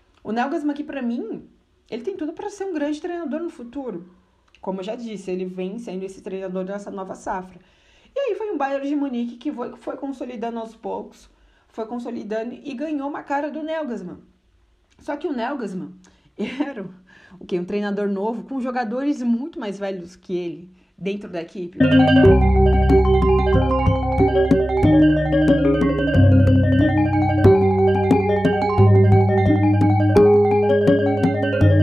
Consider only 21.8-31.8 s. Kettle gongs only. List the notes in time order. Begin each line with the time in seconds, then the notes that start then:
Already playing: G2
22.23 G4
22.29 C2
22.90 C#4
24.20 C#4
24.85 D#4
25.50 C#4
26.14 G2
26.80 C#4
27.45 G4
28.11 C#4
28.78 G#2
29.47 C#4
30.16 G#4
30.88 C#4
31.61 G2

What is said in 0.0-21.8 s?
O Nagelsmann que para mim, ele tem tudo para ser um grande treinador no futuro. Como eu já disse, ele vem sendo esse treinador dessa nova safra. E aí foi um Bayern de Munique que foi, foi consolidando aos poucos, foi consolidando e ganhou uma cara do Nagelsmann. Só que o Nagelsmann era o que um treinador novo com jogadores muito mais velhos que ele dentro da equipe,